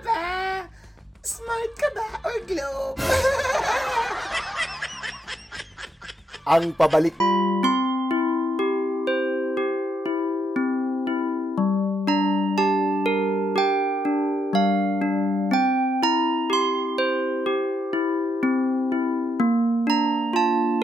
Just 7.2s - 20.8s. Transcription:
handbells
Already playing: G3 F4 G4 B5
7.63 C4 C6
8.11 E4
8.59 G4
9.07 C5
9.57 G4
10.06 E4
10.56 C4
11.07 E4
11.58 G3
12.07 D4 A#5
12.58 G4 A5
13.06 A#4
13.56 G4 G5
14.05 D4
14.53 G3 F5
15.02 D4
15.51 C4 G5
16.03 E4 A#5
16.50 G4 C6
16.98 C5
17.46 G4
17.93 E4
18.43 C4
18.92 E4
19.40 A#3
19.87 D4 A#5
20.33 F4 A5

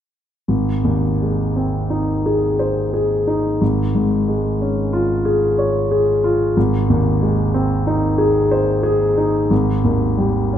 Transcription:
grand piano
0.48 G#1
0.84 D#2
1.22 G#3
1.56 C4
1.90 D#4
2.26 G#4
2.59 C5
2.94 G#4
3.27 D#4
3.61 G#1
3.95 G#2
4.28 G#3
4.61 C#4
4.93 F4
5.25 G#4
5.58 C#5
5.91 G#4
6.24 F4
6.57 G#1
6.90 D#2
7.22 G#3
7.54 C4
7.87 D#4
8.18 G#4
8.51 C5
8.83 G#4
9.17 D#4
9.50 G#1
9.84 D#2
10.17 G3
10.53 C#4

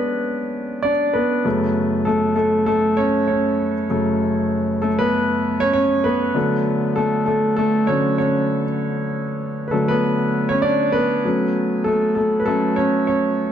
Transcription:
grand piano
Already playing: G#3 B3 C#4 D4 B4 C#5 D5
0.83 D4 D5
1.13 B3 B4
1.44 F#2 C#3 A3
2.05 A3 A4
2.36 A3 A4
2.66 A3 A4
2.97 C#4 C#5
3.28 C#4 C#5
3.90 F#2 C#3 A3
4.82 A3 A4
4.99 B3 B4
5.60 C#4 C#5
5.73 C#4 C#5
6.04 B3 B4
6.35 D3 F#3 A3
6.96 A3 A4
7.26 A3 A4
7.56 A3 A4
7.87 D3 F#3 A3 C#4 C#5
8.18 C#4 C#5
9.68 A4 B4
9.72 D3 F#3 A3
9.88 B3 B4
10.49 C#4 C#5
10.62 D4 D5
10.92 B3 B4
11.25 F#3 A3 C#4
11.84 A3 A4
12.15 A3 A4
12.40 B4
12.46 F#3 A3 C#4 A4
12.76 C#4 C#5
13.07 C#4 C#5

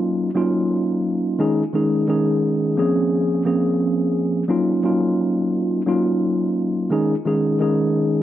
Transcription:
tine electric piano
Already playing: F#3 A#3 C#4 D#4 F4
0.34 F#3 A#3 C#4 D#4 F4
1.38 D#3 G#3 C#4 D#4 G#4
1.73 D#3 G#3 C#4 D#4 G#4
2.08 D#3 G#3 C#4 D#4 G#4
2.77 F3 A#3 C4 C#4 G#4
3.45 F3 A#3 C4 C#4 G#4
4.48 F#3 A#3 C#4 D#4 F4
4.83 F#3 A#3 C#4 D#4 F4
5.86 F#3 A#3 C#4 D#4 F4
6.90 D#3 G#3 C#4 D#4 G#4
7.25 D#3 G#3 C#4 D#4 G#4
7.59 D#3 G#3 C#4 D#4 G#4

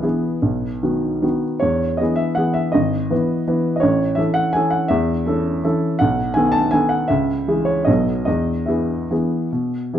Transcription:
upright piano
Already playing: B4
0.02 E3 B3 G#4
0.42 B1
0.83 D#3 B3 F#4
1.22 D#3 B3 F#4
1.60 E2 C#5
1.97 E3 B3 G#4 D#5
2.16 E5
2.35 E3 B3 G#4 F#5
2.54 E5
2.72 G#1 D#5
3.10 E3 B3 B4
3.47 E3 B3 B4
3.76 D#5
3.80 A1 C#5
4.15 E3 C#4 A4 E5
4.34 F#5
4.53 E3 C#4 A4 G#5
4.70 F#5
4.88 E2 E5
5.26 E3 C#4 A4
5.64 E3 C#4 A4
5.99 B1 F#5
6.34 D#3 B3 A4 G#5
6.52 A5
6.71 D#3 B3 A4 G#5
6.89 F#5
7.08 C#2 E5
7.48 E3 G#3 G#4
7.65 C#5
7.85 B1 F#3 B3 A4 D#5
8.25 E2 D#5
8.66 E3 B3 G#4 E5
9.11 E3 B3 G#4
9.52 B2
9.93 E3 B3 G#4

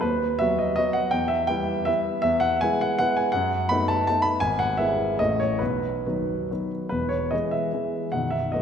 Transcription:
grand piano
0.01 D#2 B4
0.39 F#3 B3 F#4 E5
0.59 D#5
0.76 F#3 B3 F#4 D#5
0.93 F#5
1.11 E2 G5
1.28 E5
1.47 G3 B3 E4 G5
1.85 G3 B3 E4 E5
2.22 E2 E5
2.40 F#5
2.61 G#3 B3 E4 G#5
2.81 F#5
2.98 G#3 B3 E4 F#5
3.17 G#5
3.32 F#2 F#5
3.69 A3 B3 D#4 B5
3.88 A5
4.07 A3 B3 D#4 A5
4.22 B5
4.40 G#1 G#5
4.59 F#5
4.77 G#3 B3 E4 E5
5.19 A1 E3 A3 E4 D#5
5.40 C#5
5.59 B1 B4
6.06 D#3 F#3 B3
6.50 D#3 F#3 B3
6.89 E1 E2 B4
7.09 C#5
7.31 E3 G#3 B3 D#5
7.51 E5
7.73 E3 G#3 B3
8.12 B0 B1 F#5
8.30 E5
8.52 F#3 A3 B3 D#5

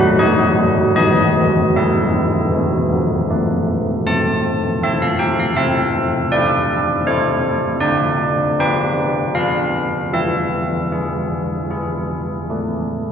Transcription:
church bells
Already playing: F#3 F#4 F#5
0.18 G#3 D#4 D#5
0.57 F#3
0.96 E3 D#4 D#5
1.36 G#3
1.76 A3 E4 E5
2.14 B3
2.52 G#3
2.92 F3
3.30 A3
4.07 C4 A4 A5
4.83 C4 A4 E5
5.02 F5
5.19 G5
5.40 F5
5.57 C4 E5
6.32 E4 A4 D5
7.07 E4 A4 C5
7.80 D4 D5
8.59 F4 B4 G5
9.35 F4 B4 F5
10.13 E3 E5
10.92 E4 G#4
11.71 E4 G#4
12.50 A3

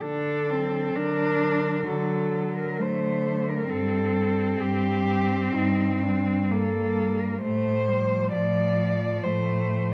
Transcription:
cello
0.01 D3 D4 A4
0.48 F#3 C4
0.95 D3 D4 A#4
1.41 F#3
1.86 D3 F#3 A4
2.33 F#3
2.56 A#4
2.79 D3 A3 C5
3.26 F#3
3.48 A#4
3.69 G2 G3 C4 A4
4.16 G3
4.61 G2 G4
5.08 G3
5.53 G2 D#4
6.02 G3 D4
6.51 G2 A#3 A4
6.97 G3
7.19 A#4
7.41 A2 A3 C5
7.88 F3 G3
8.31 A2 F3 D5
8.80 F3
9.23 A2 A3 C5
9.72 F3

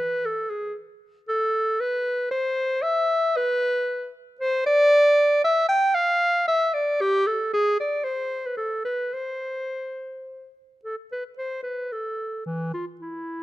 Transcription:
clarinet
Already playing: B4
0.26 A4
0.50 G#4
1.29 A4
1.80 B4
2.31 C5
2.82 E5
3.37 B4
4.40 C5
4.66 D5
5.44 E5
5.69 G5
5.95 F5
6.48 E5
6.74 D5
7.01 G4
7.27 A4
7.53 G#4
7.80 D5
8.04 C5
8.46 B4
8.57 A4
8.85 B4
9.14 C5
10.84 A4
11.12 B4
11.38 C5
11.63 B4
11.93 A4
12.46 E3
12.74 F4
13.01 E4

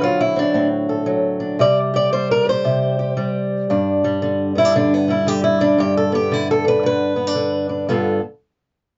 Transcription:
steel-string acoustic guitar
Already playing: D3 C4
0.02 F#3 F4
0.21 E4
0.36 C4 D4
0.54 A2 C4
0.89 A4
1.06 F#3
1.40 D4
1.59 C3 G3 G4 D5
1.94 G4 D5
2.13 G3 C5
2.31 A#4
2.45 G4 C5
2.65 C3 G4
2.99 G4
3.17 G3
3.70 G2 D4
4.04 G3
4.22 D3
4.55 B3 E4
4.65 D4
4.76 D3 D4
4.94 B3
5.08 G3 E4
5.26 D3 G4
5.44 E4
5.60 G3 D4
5.78 G2 G4
5.97 A4
6.12 B3 G4
6.32 D3 E4
6.51 A4
6.65 D4 B4
6.83 D3 B4
7.16 B3
7.27 D4
7.35 D3
7.69 D4
7.89 G2 D3 B3 F4 A4

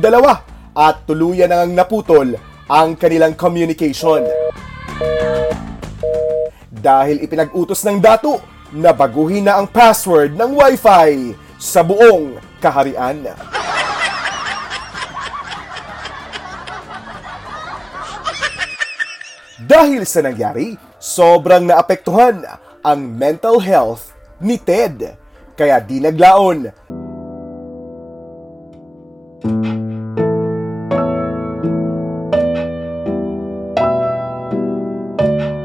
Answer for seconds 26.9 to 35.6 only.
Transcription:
felt piano
Already playing: E2 G3 B3 D4 E5
29.44 A2
30.17 E3 A3 E4 A4
30.91 E2 C#5 E5 A5
30.98 E6
31.63 E3 A3 E4
32.33 E2 D5
33.06 G3 B3 E4
33.77 B2 E5 G5
33.81 B5 E6
34.51 G3 B3 E4
35.19 D2 D5

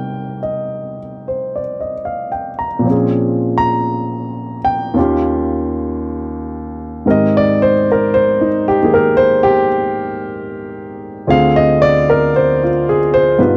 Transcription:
grand piano
Already playing: C3 G3 C4 D#4 A#4 G5
0.43 D#5
1.28 C5
1.56 D5
1.81 D#5
2.05 F5
2.32 G5
2.59 A#5
2.79 A#2 F3
2.85 C4 C#4
2.91 G#4
3.58 A#5
4.64 G5
4.94 D#2 D#3 C#4 F4
4.99 G4
7.06 G#2 D#3 C4 G4 A#4
7.11 D#5
7.37 D5
7.62 C5
7.92 A#4
8.14 C5
8.41 D#4
8.68 G4
8.82 D#3 A#3 D#4 G#4
8.94 A#4
9.17 C5
9.43 G4
11.27 D2 D3 C4 F4 G#4 F5
11.56 D#5
11.82 D5
12.10 A#4
12.36 C5
12.63 F4
12.89 G#4
13.14 C5
13.39 G2 G3 B3 D#4 F4 B4

